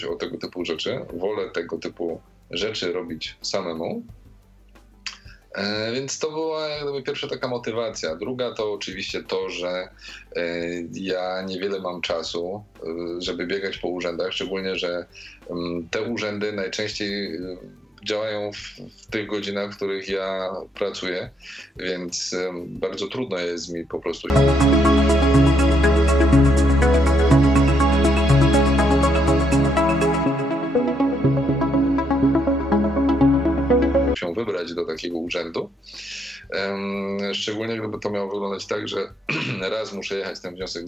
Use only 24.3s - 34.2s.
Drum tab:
SH |xxxxxxxxxxxxxxxx|xxxxxxxxxxxxxxxx|xxxxxxxxxxxxxxxx|----------------|
CL |----------x---x-|----------xx---x|-------x--x--xx-|----------------|

SH |----------------|
CL |----------------|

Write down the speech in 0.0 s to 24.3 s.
o tego typu rzeczy, wolę tego typu rzeczy robić samemu. E, więc to była jakby pierwsza taka motywacja. Druga to oczywiście to, że e, ja niewiele mam czasu, e, żeby biegać po urzędach, szczególnie, że mm, te urzędy najczęściej działają w, w, tych godzinach, w których ja pracuję, więc bardzo trudno jest mi po prostu